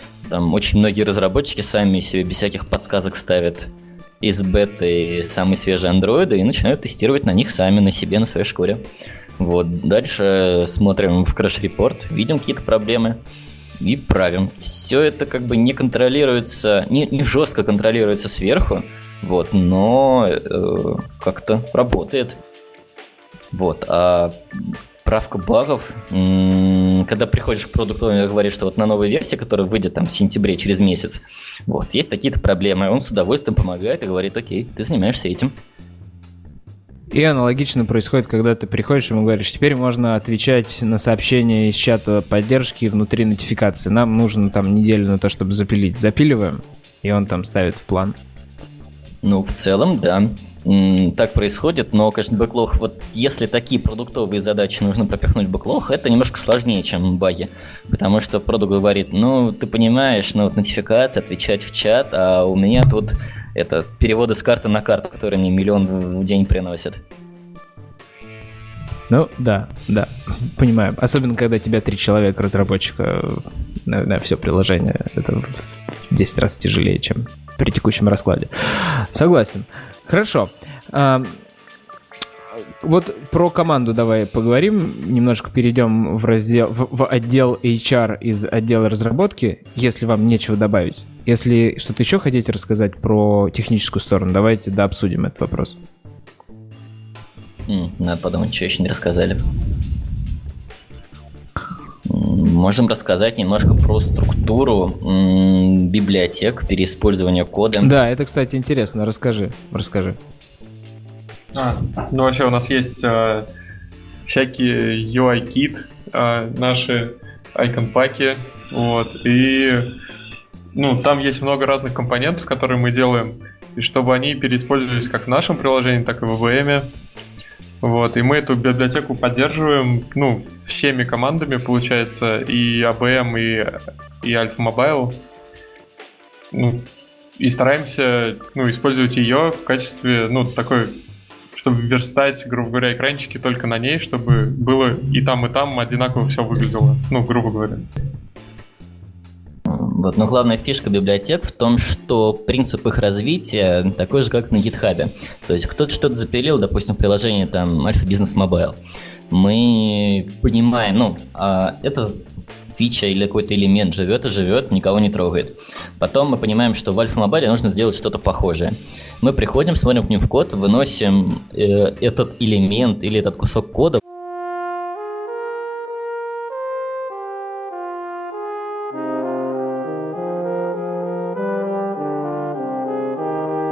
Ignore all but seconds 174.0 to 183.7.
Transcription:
<<
  \new Staff \with { instrumentName = "Flugelhorn" } { \time 4/4 \key c \phrygian \tempo 4 = 99 f'4. aes'8 bes'4 bes'4 | c''4 g'4 f'4 aes'4 | ees'8 f'8 g'4 aes'8 bes'8 aes'8 bes'8 | b'8 g'8 g'8 f'8 g'8 aes'8 g'8 g'8 | }
  \new Staff \with { instrumentName = "Trombone" } { \clef bass \time 4/4 \key c \phrygian r1 | r1 | c4. ees8 f4 f4 | g4 d4 c4 ees4 | }
>>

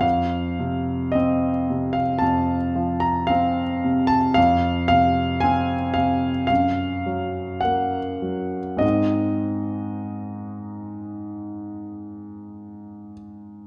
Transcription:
<<
  \new Staff \with { instrumentName = "Grand piano" } { \time 4/4 \key f \phrygian \tempo 4 = 54 f''4 ees''8. f''16 a''8. bes''16 f''8. a''16 | \key aes \mixolydian f''8 f''8 aes''8 f''8 f''4 ges''4 | ees''2.~ ees''8 r8 | }
  \new Staff \with { instrumentName = "Grand piano" } { \clef bass \time 4/4 \key f \phrygian f,8 c8 c'8 c8 f,8 f8 c'8 c8 | \key aes \mixolydian f,8 c8 c'8 c8 ges,8 ges8 bes8 ges8 | <aes, aes c' ees'>1 | }
>>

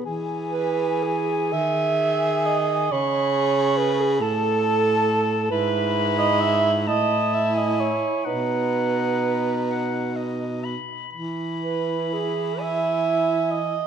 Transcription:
<<
  \new Staff \with { instrumentName = "Clarinet" } { \time 6/8 \key e \major \tempo 4. = 43 gis''2. | b''4. a''4. | b''4. a''8. gis''8. | fis''4. fis''8 dis''8 b''8 |
b''4. gis''4. | }
  \new Staff \with { instrumentName = "Alto saxophone" } { \time 6/8 \key e \major r8 b'8 gis'8 e''4 dis''8 | cis''4 b'16 gis'16 a'4. | b'8. dis''16 e''8 dis''8 e''16 dis''16 cis''8 | b'2~ b'8 r8 |
r8 b'8 gis'8 e''4 dis''8 | }
  \new Staff \with { instrumentName = "Tenor saxophone" } { \time 6/8 \key e \major gis'4. gis'4. | gis'4. a'4. | e'4. e'4. | dis'2~ dis'8 r8 |
e'2. | }
  \new Staff \with { instrumentName = "Baritone saxophone" } { \clef bass \time 6/8 \key e \major e4. dis4. | cis4. a,4. | gis,4. a,4. | b,2~ b,8 r8 |
e2. | }
>>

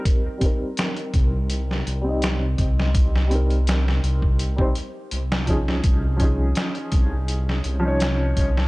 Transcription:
<<
  \new Staff \with { instrumentName = "Felt piano" } { \time 4/4 \key c \phrygian \tempo 4 = 83 <g c' ees' bes'>8 <g c' ees' bes'>2~ <g c' ees' bes'>16 <g c' ees' ees''>4~ <g c' ees' ees''>16~ | <g c' ees' ees''>8 <g c' ees' bes'>4.~ <g c' ees' bes'>16 <g c' ees' c''>16 r4 <f des' ees' aes'>8~ | <f des' ees' aes'>8 <f des' ees' aes'>2~ <f des' ees' aes'>16 <f des' ees' des''>4~ <f des' ees' des''>16 | }
  \new Staff \with { instrumentName = "Detuned saw bass" } { \clef bass \time 4/4 \key c \phrygian r4. c,4 c,4 c,8~ | c,4. c,4 r8 c,4 | c,4 r8 c,4 c,4 c,8 | }
  \new DrumStaff \with { instrumentName = "Drums" } \drummode { \time 4/4 <hh bd>8 <hh bd>8 <hh sn>16 hh16 <hh bd>8 hh16 sn16 hh8 <hh sn>8 <hh bd>16 sn16 | <hh bd>16 sn16 hh16 hh16 <hh sn>16 sn16 hh16 bd16 hh16 bd16 hh8 hh16 sn16 <hh bd>16 sn16 | <hh bd>8 <hh bd>8 <hh sn>16 hh16 <hh bd>8 hh16 sn16 hh8 <hh sn>8 <hh bd>16 sn16 | }
>>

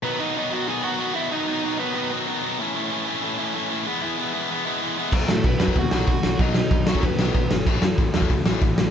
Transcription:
<<
  \new Staff \with { instrumentName = "Lead electric guitar" } { \time 4/4 \key b \mixolydian \tempo 4 = 188 <b b'>8 <dis' dis''>8 <dis' dis''>8 <fis' fis''>8 <gis' gis''>8 <fis' fis''>4 <e' e''>8 | <dis' dis''>4. <b b'>4 r4. | r1 | r1 |
r8 <a a'>8 <b b'>4 <fis' fis''>8 <fis' fis''>4. | <dis' dis''>4. <cis' cis''>8 <b b'>4. r8 | r1 | }
  \new Staff \with { instrumentName = "Distorted electric guitar" } { \clef bass \time 4/4 \key b \mixolydian <b, dis fis b fis'>8 <b, dis fis b fis'>8 <b, dis fis b fis'>8 <b, dis fis b fis'>8 <b, dis fis b fis'>8 <b, dis fis b fis'>8 <b, dis fis b fis'>8 <b, dis fis b fis'>8 | <b, dis fis b fis'>8 <b, dis fis b fis'>8 <b, dis fis b fis'>8 <b, dis fis b fis'>8 <b, dis fis b fis'>8 <b, dis fis b fis'>8 <b, dis fis b fis'>8 <b, dis fis b fis'>8 | <a, e a cis' e'>8 <a, e a cis' e'>8 <a, e a cis' e'>8 <a, e a cis' e'>8 <a, e a cis' e'>8 <a, e a cis' e'>8 <a, e a cis' e'>8 <a, e a cis' e'>8 | <e gis b e'>8 <e gis b e'>8 <e gis b e'>8 <e gis b e'>8 <e gis b e'>8 <e gis b e'>8 <e gis b e'>8 <e gis b e'>8 |
r1 | r1 | r1 | }
  \new Staff \with { instrumentName = "Distorted electric guitar" } { \clef bass \time 4/4 \key b \mixolydian <b, dis fis b dis'>8 <b, dis fis b dis'>8 <b, dis fis b dis'>8 <b, dis fis b dis'>8 <b, dis fis b dis'>8 <b, dis fis b dis'>8 <b, dis fis b dis'>8 <b, dis fis b dis'>8 | <b, dis fis b dis'>8 <b, dis fis b dis'>8 <b, dis fis b dis'>8 <b, dis fis b dis'>8 <b, dis fis b dis'>8 <b, dis fis b dis'>8 <b, dis fis b dis'>8 <b, dis fis b dis'>8 | <a, e a cis' e'>8 <a, e a cis' e'>8 <a, e a cis' e'>8 <a, e a cis' e'>8 <a, e a cis' e'>8 <a, e a cis' e'>8 <a, e a cis' e'>8 <a, e a cis' e'>8 | <e gis b e'>8 <e gis b e'>8 <e gis b e'>8 <e gis b e'>8 <e gis b e'>8 <e gis b e'>8 <e gis b e'>8 <e gis b e'>8 |
<b, dis fis>8 <b, dis>8 <b, dis>8 <b, dis fis>8 <b, dis>8 <b, dis fis>8 <b, dis>8 <b, dis>8 | <b, dis fis>8 <b, dis>8 <b, dis>8 <b, dis fis>8 <b, dis>8 <b, dis fis>8 <b, dis>8 <b, dis>8 | <a, e a>8 <a, e>8 <a, e>8 <a, e a>8 <a, e>8 <a, e a>8 <a, e>8 <a, e>8 | }
  \new Staff \with { instrumentName = "Picked electric bass" } { \clef bass \time 4/4 \key b \mixolydian r1 | r1 | r1 | r1 |
b,,8 a,8 b,,8 fis,8 dis,8 b,,8 b,,8 b,,8 | b,,4 b,,4 fis,8 b,,8 b,,8 gis,,8 | a,,8 fis,8 a,,8 e,8 cis,8 a,,8 a,,8 a,,8 | }
  \new DrumStaff \with { instrumentName = "Drums" } \drummode { \time 4/4 r4 r4 r4 r4 | r4 r4 r4 r4 | r4 r4 r4 r4 | r4 r4 r4 r4 |
<cymc bd>8 sn8 <hho bd>8 sn16 bd16 <hho bd>8 sn8 <hho bd>8 sn8 | <hho bd>8 sn8 <hho bd>8 sn16 bd16 <hho bd>8 sn8 <hho bd>8 sn8 | <cymc bd>8 sn8 <hho bd>8 sn16 bd16 <hho bd>8 sn8 <hho bd>8 sn8 | }
>>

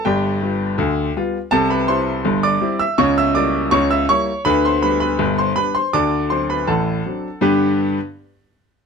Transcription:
<<
  \new Staff \with { instrumentName = "Grand piano" } { \time 2/4 \key g \major \tempo 4 = 81 <g' d'' g''>4. r8 | <a' a''>16 <b' b''>16 <c'' c'''>8. <d'' d'''>8 <e'' e'''>16 | <cis'' cis'''>16 <e'' e'''>16 <d'' d'''>8 <cis'' cis'''>16 <e'' e'''>16 <cis'' cis'''>8 | <b' b''>16 <c'' c'''>16 <b' b''>16 <b' b''>8 <c'' c'''>16 <b' b''>16 <c'' c'''>16 |
<d'' a'' d'''>8 <c'' c'''>16 <b' b''>16 <a' fis'' a''>4 | <g, d b d' g' b' b''>8 r4. | }
  \new Staff \with { instrumentName = "Grand piano" } { \clef bass \time 2/4 \key g \major <g,, g,>8 <g b f'>8 <d, d>8 <g b f'>8 | <c, c>8 <g c' e'>8 <g,, g,>8 <g c' e'>8 | <cis, cis>8 <g ais e'>8 <cis, cis>8 <g ais e'>8 | <d, d>8 <g b d'>8 <g,, g,>8 <g b d'>8 |
<d, d>8 <fis c' d'>8 <a,, a,>8 <fis c' d'>8 | r2 | }
>>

